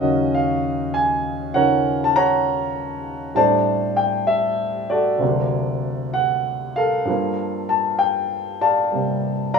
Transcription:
grand piano
Already playing: D#2 C#3 F#3 C#4 F#4 A#4 D#5
0.34 F5
0.94 G#5
1.54 C#3 F3 D#4 A#4 C#5 F#5
2.04 A5
2.16 C#5 F#5 A#5
3.35 A2 G3 A3 C4 D4 C5 D5 A5
3.97 G5
4.27 E5
4.90 F#4 A4 D5
5.18 D2 C3 F#3
5.23 A#3
6.14 F#5
6.76 A4 A#4 F5
7.05 G2 F3
7.10 A#3
7.69 A5
7.99 G5
8.61 D5 F5 A5
8.92 C3 G3 A#3
9.54 D5 F5 A#5

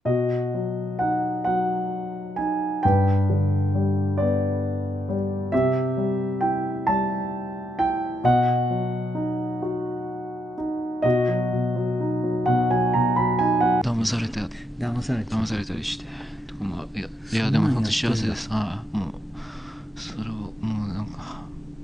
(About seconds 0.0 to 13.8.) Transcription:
grand piano
0.05 B2 F#4 D#5
0.54 F#3
0.99 D#4 F#5
1.44 F#3 F#5
2.36 D#4 G#5
2.83 G2 B4 G5
3.30 D3
3.75 G3
4.17 B3 D5
5.09 G3
5.52 C3 G4 E5
5.97 G3
6.41 E4 G5
6.87 G3 A5
7.79 E4 G5
8.24 B2 D#5 F#5
8.70 F#3
9.15 D#4
9.62 F#4
10.58 D#4
11.02 B2 F#4 D#5
11.28 F#3
11.53 B2
11.76 F#3
12.00 D#4
12.24 F#3
12.46 B2 F#5
12.70 F#3 G#5
12.94 B2 A#5
13.16 F#3 B5
13.39 D#4 G#5
13.61 F#3 F#5

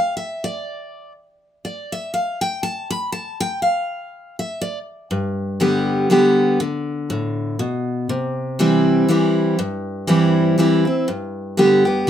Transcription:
steel-string acoustic guitar
Already playing: F5
0.17 E5
0.44 D5
1.65 D5
1.92 E5
2.14 F5
2.41 G5
2.63 A5
2.90 B5
3.12 A5
3.40 G5
3.62 F5
4.39 E5
4.61 D5
5.11 G2
5.60 D3 G3 B3 G4
6.10 D3 G3 B3 G4
6.60 D3
7.10 A2
7.59 B2
8.09 C3
8.59 E3 G3 C4 E4
9.09 E3 G3 C4 E4
9.59 G2
10.07 E3 G3 C4 E4
10.58 E3 G3 C4 E4
10.85 C4 E4
11.08 G2
11.57 D3 G3 B3 G4
11.85 B3 G4

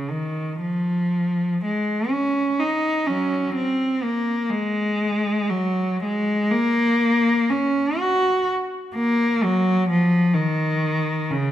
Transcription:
cello
0.10 D#3
0.61 F3
1.64 G#3
2.10 C#4
2.59 D#4
3.06 F#3 C#4
3.55 C4
4.03 A#3
4.49 G#3
5.50 F#3
6.03 G#3
6.51 A#3
7.50 C#4
7.99 F#4
8.94 A#3
9.43 F#3
9.89 F3
10.34 D#3
11.30 C#3

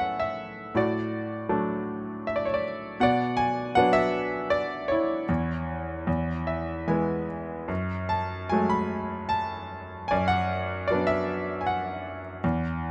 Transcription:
grand piano
Already playing: A2 B3 C#4 A4 C#5 E5 G#5 A5
0.00 F#5
0.20 E5
0.75 A2 F#4 D5
1.49 F#3 A3 D4
2.27 E5
2.36 D5
2.45 C#5
2.54 D5
3.00 B2 D5 F#5
3.37 G#5
3.75 F#3 B3 D4 F#5
3.93 E5
4.50 D5
4.88 E4 C#5
5.29 E2
6.07 E2
6.47 E5
6.88 E3 G#3 B3 G#5
7.68 F#2
8.09 A5
8.49 F#3 G#3 A3 G#5
8.70 B5
9.29 A5
10.08 F#2 D5 G#5
10.28 F#5
10.88 F#3 B3 D5
10.92 D4
11.07 E5
11.61 G#5
11.67 F#5
12.44 E2

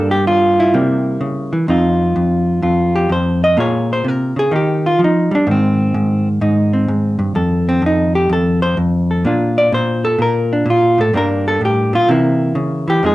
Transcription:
hollow-body jazz guitar
Already playing: G2 G3 A#3 D4 A4
0.11 G4
0.27 F4
0.60 E4
0.74 C3 G3 A#3
1.21 C#3
1.53 E3
1.68 F2 C4 D#4 F4
2.16 F2
2.62 F2 F4
2.96 G4
3.09 F2 C5
3.44 D#5
3.57 A#2 A#3 F4 G#4 C#5
3.93 C5
4.05 C3 A#4
4.36 C#3 G#4
4.51 D#3 D#4
4.56 G4
4.86 F4
4.99 F3
5.04 D#4
5.31 G3 D4
5.47 G#2 D#3
5.51 C4
5.94 G#2
6.41 G#2 D#4
6.73 C4
6.88 G#2
7.19 G2
7.35 F2 A4
7.69 C4
7.82 F2
7.86 D#4
8.15 G4
8.29 F2 A4
8.62 C5
8.77 F2
9.11 A4
9.25 A#2 A#3 D4 F4
9.58 D5
9.72 A#2 C5
10.05 A4
10.18 A#2 A#4
10.53 D4
10.66 A#2
10.70 F4
10.98 A2 A4
11.13 G2 G3 A#3 D4 A#4
11.48 A4
11.61 A2
11.65 G4
11.93 A#2 F4
12.09 C3 E3 A#3 E4
12.55 C#3
12.88 E3 G4
13.03 F2 F3 G#3 D#4 G#4

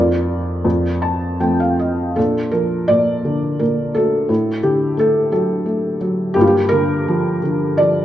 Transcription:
felt piano
Already playing: F2 F4 A#4 D5
0.65 F2
1.02 A5
1.40 F3 A3 C4 G5
1.60 F5
1.79 D#5
2.16 A#2 D4 A4
2.51 F3 A#4
2.88 A#2 D5
3.25 D3
3.59 A#2 A#4
3.95 A3 F#4 A4
4.29 A2
4.63 D3 G4
4.97 A3 A4
5.32 F#3 A4
5.66 A3
6.01 F#3
6.34 G2 A#3 G4
6.41 F4
6.47 G4
6.69 D3 A#4
7.08 F3
7.43 D3
7.78 F3 D5

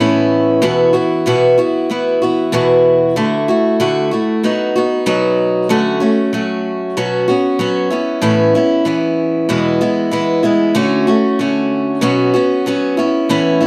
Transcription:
steel-string acoustic guitar
0.00 A2 E3 B3 C#4 E4
0.62 E2 B2 E3 B3 E4 F#4
0.93 E3 B3 E4 F#4
1.26 E2 B2 E3 B3 E4 F#4
1.58 E3 B3 E4 F#4
1.90 E3 B3 E4 F#4
2.22 E3 B3 E4 F#4
2.52 E2 B2 E3 B3 E4 F#4
3.16 D3 A3 E4 F#4
3.48 A3 E4 F#4
3.80 D3 A3 E4 F#4
4.11 A3 E4 F#4
4.43 F#3 B3 D#4 F#4
4.76 B3 D#4 F#4
5.06 B2 F#3 B3 D#4 F#4
5.69 D3 F#3 A3 C#4 F#4
6.00 A3 C#4 F#4
6.33 F#3 A3 C#4 F#4
6.97 B2 F#3 B3 C#4 F#4
7.28 B3 C#4 F#4
7.59 F#3 B3 C#4 F#4
7.90 B3 C#4 E4
8.22 A2 E3 B3 C#4 E4
8.55 B3 C#4 E4
8.85 E3 B3 C#4 E4
9.49 E2 B2 E3 G#3 B3 E4
9.81 E3 G#3 B3 E4
10.11 E3 G#3 B3 E4
10.43 E3 G#3 B3 E4
10.75 D3 A3 C#4 F#4
11.07 A3 C#4 F#4
11.39 D3 A3 C#4 F#4
12.01 B2 F#3 B3 C#4 F#4
12.34 B3 C#4 F#4
12.66 F#3 B3 C#4 F#4
12.97 B3 C#4 E4
13.29 A2 E3 B3 C#4 E4
13.60 B3 C#4 E4

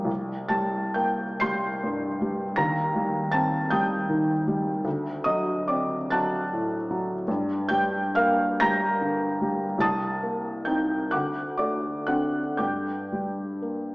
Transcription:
felt piano
Already playing: A#2 G3 A#3 D5 D#5 A#5 D6 D#6
0.05 C2
0.48 G3 A5 A6
0.94 A#3 G5 G6
1.40 G3 C6 G6 C7
1.83 G2
2.21 G3
2.56 D#2 A#5 A#6
2.95 G3
3.32 C4 A5 A6
3.70 G3 G5 D#6 G6
4.09 D#3
4.47 G3
4.85 D2
5.24 F#3 D#5 D#6
5.68 C4 D5 D6
6.10 F#3 A5 F#6 A6
6.53 A2
6.91 F#3
7.28 G2
7.69 G3 G5 G6
8.15 A#3 F5 F6
8.60 G3 A#5 G6 A#6
9.01 D3
9.41 G3
9.78 C2 A5 D#6 A6
10.23 A#3
10.65 C4 D#4 G5 G6
11.11 D2 F#5 D6 F#6
11.57 A3 D5 D6
12.07 C4 D4 F#5 F#6
12.57 G2 G5 D6 G6
13.12 G3
13.62 A#3

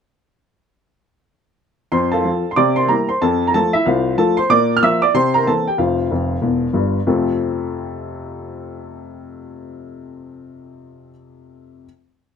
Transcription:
upright piano
1.92 F2 C5 C6
2.12 A4 F5 A5
2.25 F3 C4 F4
2.51 C6
2.56 C3 D5 D6
2.76 C5 C6
2.88 G3 A#3 E4 A#4 A#5
3.09 C5 C6
3.22 F2 A4 A5
3.47 A#5
3.54 F3 A3 F4 A4 A5
3.73 E4 E5
3.86 C2 F4 C5 F5
4.18 F3 A3 F4 A4 A5
4.37 C5 C6
4.50 A#2 D5 D6
4.77 F6
4.83 F3 A#3 F4 E5 E6
5.02 D5 D6
5.14 C3 C5 C6
5.34 A#4 A#5
5.47 E3 A#3 C4 A4 A5
5.68 G4 G5
5.78 F1 F2 F4 C5 F5
6.11 F1 F2
6.42 E1 E2
6.73 G1 G2
7.07 F2 C3 A3 C4 F4 A4

